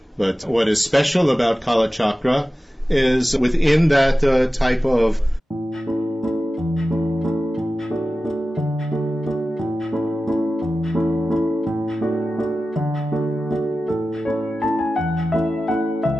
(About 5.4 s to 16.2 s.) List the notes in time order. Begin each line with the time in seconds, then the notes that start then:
5.50 A2
5.87 A3 C#4 E4
6.23 A3 C#4 E4
6.57 E2
6.91 A3 C#4 E4
7.24 A3 C#4 E4
7.57 A2
7.90 A3 D4 F#4
8.25 A3 D4 F#4
8.57 D3
8.92 A3 D4 F#4
9.26 A3 D4 F#4
9.59 A2
9.93 A3 C#4 E4
10.27 A3 C#4 E4
10.61 E2
10.95 A3 C#4 E4
11.30 A3 C#4 E4
11.66 A2
12.01 A3 D4 F#4
12.38 A3 D4 F#4
12.76 D3
13.12 A3 D4 F#4
13.51 A3 D4 F#4
13.88 A2 A4
14.25 A3 C#4 E4 C#5
14.62 A3 C#4 E4 A5
14.79 G#5
14.96 E2 F#5
15.32 A3 C#4 E4 E5
15.68 A3 C#4 E4 F#5
16.03 C#2 E5